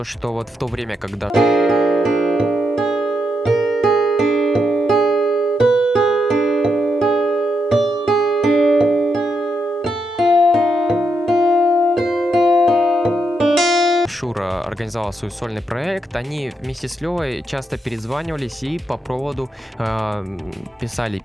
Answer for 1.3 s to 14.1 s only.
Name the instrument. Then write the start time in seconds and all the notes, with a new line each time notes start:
steel-string acoustic guitar
1.34 A#2 F3 D4 G#4 A#4
1.69 G#4
2.05 D4
2.40 F3
2.78 G#4
3.45 A#2 A#4
3.84 G#4
4.19 D4
4.55 F3
4.89 G#4
5.60 B2 B4
5.95 G#4
6.30 D4
6.64 F3
7.01 G#4
7.71 B2 D5
8.08 G#4
8.43 D4
8.80 F3
9.14 G#4
9.84 F2 A4
10.19 F4
10.54 D#4
10.90 F3
11.28 F4
11.97 F2 C5
12.33 F4
12.68 D#4
13.05 F3
13.40 D4
13.57 F4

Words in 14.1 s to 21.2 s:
Шура организовала свою сольную сольный проект, они вместе с Левой часто перезванивались и по проводу э, писали